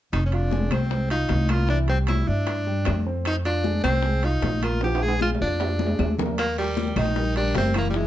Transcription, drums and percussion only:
0.13 high bongo medium
0.13 high conga soft
0.13 high timbale medium
0.13 claves medium
0.32 high bongo soft
0.32 high conga soft
0.32 high timbale medium
0.51 high bongo medium
0.51 high conga medium
0.71 high bongo soft
0.71 high conga medium
0.71 high timbale medium
0.71 claves medium
0.91 high bongo medium
0.91 high conga soft
1.10 high bongo soft
1.10 high conga soft
1.10 high timbale medium
1.29 high bongo medium
1.29 low bongo medium
1.29 high conga medium
1.29 high timbale medium
1.49 high conga medium
1.49 high timbale medium
1.49 claves medium
1.69 high bongo medium
1.88 high bongo soft
1.88 high conga soft
1.88 high timbale medium
2.07 high bongo medium
2.07 high conga medium
2.07 high timbale medium
2.07 claves medium
2.47 high bongo medium
2.47 high conga soft
2.47 high timbale medium
2.67 high bongo soft
2.67 high conga soft
2.85 high bongo medium
2.85 low bongo medium
2.85 high conga medium
2.85 high timbale medium
2.85 low timbale medium
2.85 claves medium
3.06 high bongo soft
3.25 high bongo medium
3.25 high conga soft
3.25 high timbale medium
3.25 claves medium
3.45 high bongo soft
3.45 high conga soft
3.45 high timbale medium
3.64 high bongo medium
3.64 high conga medium
3.83 high bongo soft
3.83 high conga medium
3.83 high timbale medium
3.83 claves medium
4.03 high bongo medium
4.03 high conga soft
4.23 high bongo soft
4.23 high conga soft
4.23 high timbale medium
4.42 high bongo medium
4.42 low bongo medium
4.42 high conga medium
4.42 high timbale medium
4.42 low timbale medium
4.62 high conga medium
4.62 high timbale medium
4.62 claves medium
4.81 high bongo medium
4.81 high timbale medium
4.95 high timbale medium
5.02 high bongo soft
5.08 high timbale medium
5.21 high bongo medium
5.21 high conga medium
5.21 claves medium
5.35 low timbale medium
5.60 high bongo medium
5.60 high conga soft
5.60 low timbale medium
5.79 high bongo medium
5.79 high conga medium
5.86 low timbale medium
5.99 low bongo medium
5.99 high conga medium
5.99 low timbale medium
5.99 claves medium
6.19 low bongo medium
6.19 low conga medium
6.26 low timbale medium
6.37 high bongo medium
6.37 high conga soft
6.37 high timbale loud
6.37 long guiro medium
6.37 claves medium
6.57 high bongo soft
6.57 high conga soft
6.57 high timbale medium
6.77 high bongo medium
6.77 high conga medium
6.77 short guiro medium
6.96 high bongo soft
6.96 high conga medium
6.96 high timbale medium
6.96 short guiro medium
6.96 claves medium
7.16 high bongo medium
7.16 long guiro medium
7.36 high bongo soft
7.36 high conga soft
7.36 high timbale medium
7.55 high bongo medium
7.55 low bongo medium
7.55 high conga medium
7.55 high timbale medium
7.55 low timbale medium
7.55 short guiro medium
7.74 high conga medium
7.74 high timbale medium
7.74 short guiro medium
7.74 claves medium
7.94 high bongo medium
7.94 high conga soft
7.94 long guiro medium

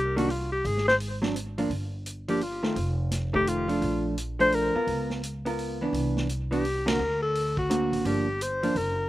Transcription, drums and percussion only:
0.18 open hi-hat soft
0.30 open hi-hat soft
0.65 open hi-hat soft
0.77 snare soft
0.88 snare medium
1.00 open hi-hat medium
1.23 snare medium
1.36 closed hi-hat medium
1.58 open hi-hat soft
1.71 open hi-hat soft
2.06 closed hi-hat medium
2.28 open hi-hat soft
2.41 open hi-hat soft
2.63 snare soft
2.76 open hi-hat soft
3.11 snare soft
3.11 closed hi-hat medium
3.34 kick soft
3.47 closed hi-hat medium
3.69 open hi-hat soft
3.82 open hi-hat soft
4.18 closed hi-hat medium
4.40 open hi-hat soft
4.52 open hi-hat soft
4.88 open hi-hat soft
5.10 snare soft
5.23 closed hi-hat medium
5.46 open hi-hat soft
5.59 open hi-hat soft
5.94 open hi-hat soft
6.17 snare soft
6.29 closed hi-hat medium
6.52 open hi-hat soft
6.65 open hi-hat soft
6.88 snare medium
6.88 ride medium
7.35 open hi-hat medium
7.57 kick medium
7.71 closed hi-hat medium
7.93 open hi-hat soft
8.05 open hi-hat soft
8.41 closed hi-hat medium
8.63 open hi-hat soft
8.76 open hi-hat soft

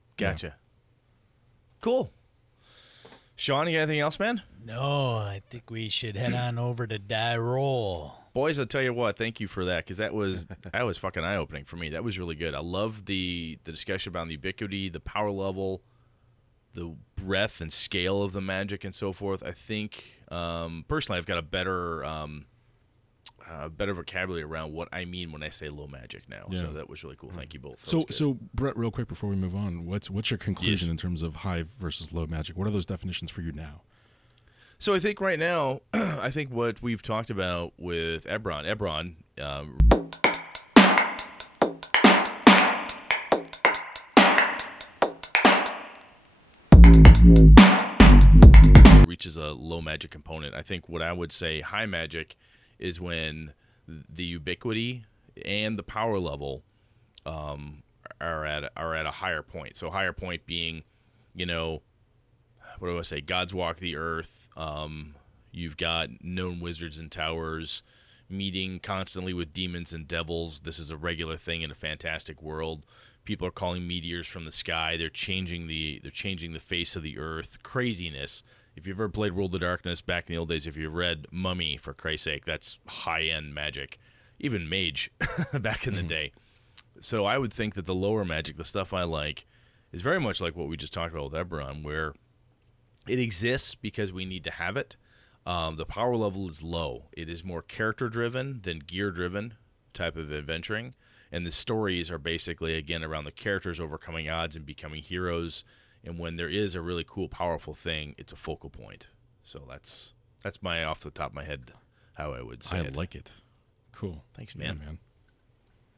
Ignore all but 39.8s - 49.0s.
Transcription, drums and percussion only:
39.91 kick loud
39.91 closed hi-hat medium
40.13 closed hi-hat soft
40.24 finger snap medium
40.24 kick medium
40.34 closed hi-hat medium
40.55 closed hi-hat medium
40.76 snare loud
40.76 closed hi-hat medium
40.98 finger snap medium
40.98 closed hi-hat soft
41.19 closed hi-hat medium
41.40 closed hi-hat medium
41.62 kick loud
41.62 closed hi-hat medium
41.83 closed hi-hat medium
41.94 finger snap medium
42.04 snare medium
42.04 closed hi-hat medium
42.25 closed hi-hat medium
42.47 snare loud
42.47 closed hi-hat medium
42.58 finger snap medium
42.68 closed hi-hat medium
42.89 closed hi-hat medium
43.11 finger snap medium
43.11 closed hi-hat medium
43.32 kick loud
43.32 closed hi-hat medium
43.53 closed hi-hat medium
43.65 finger snap medium
43.65 kick medium
43.74 closed hi-hat medium
43.96 closed hi-hat medium
44.17 snare loud
44.17 closed hi-hat medium
44.38 finger snap medium
44.38 closed hi-hat soft
44.59 closed hi-hat medium
44.81 closed hi-hat medium
45.02 kick loud
45.02 closed hi-hat medium
45.23 closed hi-hat medium
45.35 finger snap medium
45.45 snare medium
45.45 closed hi-hat medium
45.66 closed hi-hat medium
46.72 kick loud
46.72 closed hi-hat medium
46.84 finger snap medium
46.94 closed hi-hat medium
47.05 finger snap medium
47.05 kick medium
47.15 closed hi-hat medium
47.36 closed hi-hat medium
47.57 snare loud
47.57 closed hi-hat medium
47.79 closed hi-hat medium
48.00 snare medium
48.00 closed hi-hat medium
48.21 closed hi-hat medium
48.43 kick loud
48.43 closed hi-hat medium
48.54 finger snap medium
48.64 closed hi-hat medium
48.75 finger snap medium
48.75 kick medium
48.85 snare medium
48.85 closed hi-hat medium

